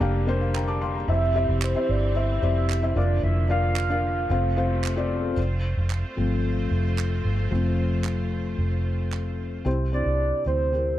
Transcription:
Already playing: string section D3 G3 A#3, felt piano D5 F5 A5 A#5
0.00 fingered electric bass F1, felt piano A#3 D4 G4 A#4 F5 G5
0.27 felt piano A#3 D4 G4 A#4 C5
0.41 felt piano F5
0.55 felt piano F5 G5 A#5, clap
0.68 felt piano A5 D6
0.81 felt piano F5 G5 C6
0.95 felt piano F5 A#5
1.08 fingered electric bass F1, string section E3 C4, felt piano C4 E4 G4 C5 E5, soft synth lead E5
1.34 felt piano C4 E4 G4 C5 E5
1.49 fingered electric bass F1
1.62 soft synth lead C5, clap
1.75 felt piano C4 E4 G4 C5 E5
1.89 fingered electric bass G1, soft synth lead D5
2.15 felt piano C4 E4 G4 C5 E5, soft synth lead E5
2.41 fingered electric bass F1, felt piano C4 E4 G4 C5 D5
2.57 soft synth lead E5
2.70 clap
2.82 felt piano C4 E4 G4 C5 E5
2.95 fingered electric bass F1, string section D3 F3 A#3, felt piano D4 F4 A#4 D5 F5, soft synth lead D5
3.23 fingered electric bass F1, soft synth lead E5
3.49 felt piano D4 F4 A#4 D5 F5, soft synth lead F5
3.76 clap
3.90 felt piano D4 F4 A#4 D5 F5
4.29 fingered electric bass F1, string section C3 A3, felt piano C4 F4 A4 C5 F5
4.56 felt piano C4 F4 A4 C5 F5
4.84 clap
4.96 felt piano C4 F4 A4 C5 D5
5.37 fingered electric bass F1, string section A3 C4 F4 C5
5.77 fingered electric bass F1
5.90 clap
6.17 fingered electric bass G1, felt piano F3 A3 C4
6.71 fingered electric bass F1
6.98 clap
7.25 fingered electric bass G1
7.51 fingered electric bass F1, felt piano F3 A3 C4
8.04 clap
8.58 fingered electric bass F1
9.12 clap
9.65 fingered electric bass C2, felt piano C3 C4 E4 G4 C5
9.92 felt piano C4 E4 G4 C5, soft synth lead D5
10.06 fingered electric bass C2
10.46 fingered electric bass D2, felt piano C4 E4 G4 C5, soft synth lead C5
10.73 felt piano C4 E4 G4 A#4

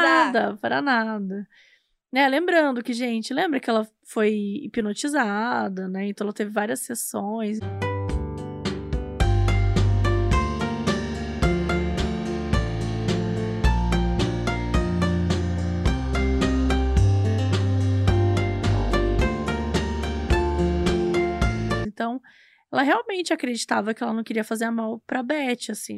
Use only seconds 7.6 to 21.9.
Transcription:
Already playing: upright bass G2, steel-string acoustic guitar G2 G3 D4 G4, koto D#5 F5 G5 A5
7.81 steel-string acoustic guitar D4, koto B4, closed hi-hat
8.08 upright bass D2, steel-string acoustic guitar D3, kick, closed hi-hat
8.37 steel-string acoustic guitar B3, closed hi-hat
8.65 steel-string acoustic guitar G3 D4, snare, closed hi-hat
8.93 steel-string acoustic guitar B3, kick, closed hi-hat
9.20 upright bass G1, steel-string acoustic guitar G2 F4, koto G5, kick, ride
9.48 steel-string acoustic guitar G3, koto F5, ride
9.76 upright bass G1, steel-string acoustic guitar A#3, snare, ride
10.04 steel-string acoustic guitar F4, koto D5, ride
10.31 upright bass D2, steel-string acoustic guitar D3, koto C5, kick, ride
10.59 steel-string acoustic guitar A#3, koto A#4, ride
10.87 steel-string acoustic guitar G3, koto D5, snare, ride
11.14 steel-string acoustic guitar A#3, ride
11.42 upright bass D2, steel-string acoustic guitar D3 F3 A3 D4 F4, koto F5, kick, ride
11.69 steel-string acoustic guitar F3, koto F5, ride
11.97 upright bass D2, steel-string acoustic guitar A3, snare, ride
12.25 steel-string acoustic guitar F4, ride
12.53 upright bass A1, steel-string acoustic guitar A2, koto D5, kick, ride
12.81 steel-string acoustic guitar A3, ride
13.08 steel-string acoustic guitar F3, snare, ride
13.36 steel-string acoustic guitar A3, ride
13.63 upright bass A#1, steel-string acoustic guitar A#2 A#4, koto A5, kick, ride
13.91 steel-string acoustic guitar F3, koto G5, ride
14.18 upright bass A#1, steel-string acoustic guitar D4, snare, ride
14.47 steel-string acoustic guitar A#4, koto F5, ride
14.74 upright bass F2, steel-string acoustic guitar F3, koto D#5, kick, ride
15.02 steel-string acoustic guitar D4, koto D5, ride
15.29 steel-string acoustic guitar F3, snare, ride
15.58 steel-string acoustic guitar D4, ride
15.84 upright bass C2, steel-string acoustic guitar C3 G4, koto G5, kick, ride
16.13 steel-string acoustic guitar G3, koto F5, ride
16.41 upright bass C2, steel-string acoustic guitar C4, koto D#5, snare, ride
16.69 steel-string acoustic guitar G4, koto G5, ride
16.96 steel-string acoustic guitar G2, upright bass G2, kick, ride
17.24 steel-string acoustic guitar A3, ride
17.38 steel-string acoustic guitar C4
17.51 steel-string acoustic guitar G3, snare, ride
17.80 steel-string acoustic guitar C4, ride
18.07 upright bass G1, steel-string acoustic guitar G2 G3 A#3 D4 F4, koto G5, kick, ride
18.35 steel-string acoustic guitar G3, koto F5, ride
18.63 upright bass G1, steel-string acoustic guitar A#3, snare, ride
18.90 steel-string acoustic guitar F4, koto D5, ride
19.18 upright bass D2, steel-string acoustic guitar D3, koto C5, kick, ride
19.46 steel-string acoustic guitar A#3, koto A#4, ride
19.74 steel-string acoustic guitar G3, koto A#5, snare, ride
20.02 steel-string acoustic guitar A#3, koto G5, ride
20.29 upright bass D2, steel-string acoustic guitar D3 F4, koto A5, kick, ride
20.58 steel-string acoustic guitar F3, ride
20.86 upright bass D2, steel-string acoustic guitar A3, koto G5, snare, ride
21.14 steel-string acoustic guitar F4, koto F5, ride
21.41 upright bass A1, steel-string acoustic guitar A2, koto F5, kick, ride
21.70 steel-string acoustic guitar A3, koto D5, ride

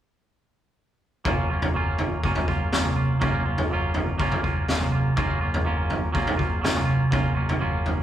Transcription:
1.25 picked electric bass F#1, clean electric guitar F#3 A#3 C#4 F4, kick, floor tom
1.50 picked electric bass F#1, clean electric guitar A#3 C#4 F4
1.62 floor tom
1.74 picked electric bass F#1, clean electric guitar F#3 A#3 C#4 F4
1.99 floor tom
2.23 picked electric bass F#1, clean electric guitar F#3 A#3 C#4 F4, kick
2.35 floor tom
2.48 picked electric bass F#1, clean electric guitar A#3 C#4 F4, kick
2.72 picked electric bass F#1, clean electric guitar F#3 A#3 C#4 F4, snare, floor tom
2.85 mid tom
2.96 clean electric guitar A#3 C#4 F4
3.20 picked electric bass F#1, clean electric guitar F#3 A#3 C#4 F4, kick, floor tom
3.46 picked electric bass F#1, clean electric guitar A#3 C#4 F4
3.58 floor tom
3.70 picked electric bass F#1, clean electric guitar F#3 A#3 C#4 F4
3.94 picked electric bass F#1, floor tom
4.18 picked electric bass F#1, clean electric guitar F#3 A#3 C#4 F4, kick
4.32 floor tom
4.43 picked electric bass F#1, clean electric guitar A#3 C#4 F4, kick
4.69 picked electric bass F#1, clean electric guitar F#3 A#3 C#4 F4, snare, floor tom
4.80 mid tom
4.92 clean electric guitar A#3 C#4 F4
5.16 picked electric bass F#1, clean electric guitar F#3 A#3 C#4 F4, kick, floor tom
5.41 picked electric bass F#1, clean electric guitar A#3 C#4 F4
5.54 floor tom
5.65 picked electric bass F#1, clean electric guitar F#3 A#3 C#4 F4
5.90 floor tom
6.13 picked electric bass F#1, clean electric guitar F#3 A#3 C#4 F4, kick
6.27 floor tom
6.37 picked electric bass F#1, clean electric guitar A#3 C#4 F4, kick
6.62 picked electric bass F#1, clean electric guitar F#3 A#3 C#4 F4, snare, floor tom
6.76 mid tom
6.85 clean electric guitar A#3 C#4 F4
7.11 picked electric bass F#1, clean electric guitar F#3 A#3 C#4 F4, kick, floor tom
7.35 picked electric bass F#1, clean electric guitar A#3 C#4 F4
7.49 floor tom
7.59 picked electric bass F#1, clean electric guitar F#3 A#3 C#4 F4
7.85 picked electric bass F#1, floor tom

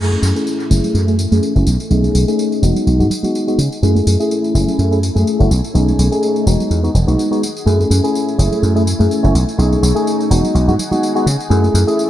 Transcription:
Already playing: tine electric piano A3
0.00 slap bass F#2, string machine A3 E4 G#5, tine electric piano C#4 E4 G#4
0.12 tambourine, high conga, shaker
0.22 slap bass F#2, tambourine
0.35 tine electric piano A3 C#4 E4 G#4, tambourine
0.47 tambourine, shaker
0.60 tambourine
0.70 slap bass F#1, tine electric piano A3 C#4 E4 G#4, tambourine, high conga
0.83 tambourine, low conga, shaker
0.94 slap bass F#2, tambourine
1.07 tine electric piano A3 C#4 E4 G#4, tambourine, shaker
1.19 tambourine
1.31 slap bass F#2, tine electric piano A3 C#4 E4 G#4, tambourine, high conga, shaker
1.43 tambourine
1.55 slap bass F#1, tine electric piano A3 C#4 E4 F#4, tambourine
1.66 slap bass B1, string machine D#4 C#5, tambourine
1.80 tambourine
1.90 slap bass B1, tine electric piano A3 C#4 D#4 G#4, tambourine
2.04 tambourine, high conga, shaker
2.15 slap bass B1, tambourine
2.27 tine electric piano A3 C#4 D#4 G#4, tambourine
2.39 tambourine, shaker
2.52 tambourine
2.62 slap bass E1, tine electric piano G#3 B3 D#4 F#4, string machine G#4 F#5, tambourine, high conga
2.75 tambourine, low conga, shaker
2.87 slap bass B1, tambourine
2.99 slap bass G#2, tine electric piano G#3 B3 D#4 F#4, tambourine
3.10 tambourine, low conga
3.22 tine electric piano G#3 B3 D#4 F#4, tambourine, high conga, low conga, shaker
3.35 tambourine, shaker
3.47 tine electric piano G#3 B3 D#4 F#4, tambourine, shaker
3.58 slap bass C#3, tambourine
3.72 tambourine
3.82 slap bass F#2, tine electric piano A3 C#4 E4 G#4, string machine A3 E4 G#5, tambourine
3.95 tambourine, high conga, shaker
4.07 slap bass F#2, tambourine
4.19 tine electric piano A3 C#4 E4 G#4, tambourine
4.31 tambourine, shaker
4.44 tambourine
4.54 slap bass F#1, tine electric piano A3 C#4 E4 G#4, tambourine, high conga
4.67 tambourine, low conga, shaker
4.79 slap bass F#2, tambourine
4.91 tine electric piano A3 C#4 E4 G#4, tambourine, shaker
5.03 tambourine
5.15 slap bass F#2, tine electric piano A3 C#4 E4 G#4, tambourine, high conga, shaker
5.27 tambourine
5.39 slap bass F#1, tine electric piano A3 C#4 E4 F#4, tambourine
5.50 slap bass B1, string machine D#4 C#5, tambourine
5.64 tambourine
5.74 slap bass B1, tine electric piano A3 C#4 D#4 G#4, tambourine
5.88 tambourine, high conga, shaker
5.99 slap bass B1, tambourine
6.11 tine electric piano A3 C#4 D#4 G#4, tambourine
6.23 tambourine, shaker
6.36 tambourine
6.46 slap bass E1, tine electric piano G#3 B3 D#4 F#4, string machine G#4 F#5, tambourine, high conga
6.60 tambourine, low conga, shaker
6.71 slap bass E2, tambourine
6.83 tine electric piano G#3 B3 D#4 F#4, tambourine, shaker
6.94 slap bass E1, tambourine, low conga
7.07 slap bass B1, tine electric piano G#3 B3 D#4 F#4, tambourine, high conga, low conga, shaker
7.19 tambourine, shaker
7.31 tine electric piano G#3 B3 D#4 F#4, tambourine, shaker
7.43 tambourine
7.56 tambourine, shaker
7.66 slap bass F#2, tine electric piano A3 C#4 E4 G#4, string machine A3 E4 G#5, tambourine
7.80 tambourine, high conga, shaker
7.90 slap bass F#2, tambourine
8.03 tine electric piano A3 C#4 E4 G#4, tambourine
8.15 tambourine, shaker
8.28 tambourine
8.38 slap bass F#1, tine electric piano A3 C#4 E4 G#4, tambourine, high conga
8.52 tambourine, low conga, shaker
8.63 slap bass F#2, tambourine, shaker
8.75 tine electric piano A3 C#4 E4 G#4, tambourine
8.87 tambourine
8.99 slap bass F#2, tine electric piano A3 C#4 E4 G#4, tambourine, high conga, shaker
9.11 tambourine
9.23 slap bass F#1, tine electric piano A3 C#4 E4 F#4, tambourine
9.34 slap bass B1, string machine D#4 C#5, tambourine
9.47 tambourine, shaker
9.58 slap bass B1, tine electric piano A3 C#4 D#4 G#4, tambourine
9.72 tambourine, high conga, shaker
9.82 slap bass B1, tambourine
9.95 tine electric piano A3 C#4 D#4 G#4, tambourine
10.07 tambourine, shaker
10.20 tambourine
10.30 slap bass E1, tine electric piano G#3 B3 D#4 F#4, string machine G#4 F#5, tambourine, high conga
10.43 tambourine, low conga, shaker
10.55 slap bass B1, tambourine
10.67 slap bass G#2, tine electric piano G#3 B3 D#4 F#4, tambourine, shaker
10.79 tambourine, low conga
10.91 tine electric piano G#3 B3 D#4 F#4, tambourine, high conga, low conga, shaker
11.02 tambourine, shaker
11.15 tine electric piano G#3 B3 D#4 F#4, tambourine, shaker
11.26 slap bass C#3, tambourine
11.40 tambourine
11.50 slap bass F#2, tine electric piano A3 C#4 E4 G#4, string machine A3 E4 G#5, tambourine
11.64 tambourine, high conga, shaker
11.74 slap bass F#2, tambourine
11.87 tine electric piano A3 C#4 E4 G#4, tambourine
11.99 tambourine, shaker

